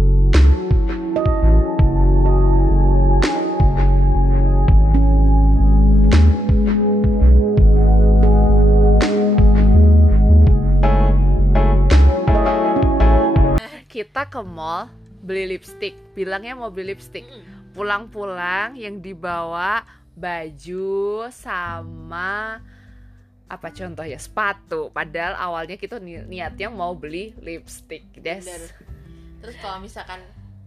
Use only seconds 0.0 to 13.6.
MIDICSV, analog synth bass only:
0, 0, Header, 1, 2, 480
1, 0, Start_track
1, 0, Tempo, 722892
1, 1190, Time_signature, 4, 2, 24, 8
1, 9018, End_track
2, 0, Start_track
2, 0, Title_t, "Analog synth bass"
2, 0, Program_c, 0, 38
2, 0, Note_on_c, 0, 30, 95
2, 207, Note_off_c, 0, 30, 0
2, 229, Note_on_c, 0, 37, 91
2, 339, Note_off_c, 0, 37, 0
2, 946, Note_on_c, 0, 33, 97
2, 1057, Note_off_c, 0, 33, 0
2, 1190, Note_on_c, 0, 30, 94
2, 1770, Note_off_c, 0, 30, 0
2, 1792, Note_on_c, 0, 30, 91
2, 2126, Note_off_c, 0, 30, 0
2, 2390, Note_on_c, 0, 30, 93
2, 2730, Note_off_c, 0, 30, 0
2, 2753, Note_on_c, 0, 30, 75
2, 3087, Note_off_c, 0, 30, 0
2, 3109, Note_on_c, 0, 32, 90
2, 3690, Note_off_c, 0, 32, 0
2, 3714, Note_on_c, 0, 32, 94
2, 4047, Note_off_c, 0, 32, 0
2, 4069, Note_on_c, 0, 39, 92
2, 4179, Note_off_c, 0, 39, 0
2, 4788, Note_on_c, 0, 35, 103
2, 4898, Note_off_c, 0, 35, 0
2, 5031, Note_on_c, 0, 32, 94
2, 5611, Note_off_c, 0, 32, 0
2, 5632, Note_on_c, 0, 32, 96
2, 5967, Note_off_c, 0, 32, 0
2, 6230, Note_on_c, 0, 32, 102
2, 6465, Note_off_c, 0, 32, 0
2, 6469, Note_on_c, 0, 39, 84
2, 6681, Note_off_c, 0, 39, 0
2, 6707, Note_on_c, 0, 32, 95
2, 6818, Note_off_c, 0, 32, 0
2, 6833, Note_on_c, 0, 39, 88
2, 6935, Note_off_c, 0, 39, 0
2, 6951, Note_on_c, 0, 30, 93
2, 7531, Note_off_c, 0, 30, 0
2, 7555, Note_on_c, 0, 30, 93
2, 7888, Note_off_c, 0, 30, 0
2, 7909, Note_on_c, 0, 37, 98
2, 8019, Note_off_c, 0, 37, 0
2, 8631, Note_on_c, 0, 33, 102
2, 8740, Note_off_c, 0, 33, 0
2, 8871, Note_on_c, 0, 30, 95
2, 9018, Note_off_c, 0, 30, 0
2, 9018, End_track
0, 0, End_of_file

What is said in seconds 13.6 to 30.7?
kan Kita ke mall beli lipstick, bilangnya mau beli lipstick. Pulang-pulang yang dibawa baju sama apa contoh ya sepatu padahal awalnya kita ni- niatnya mau beli lipstick des Bener. Terus kalau misalkan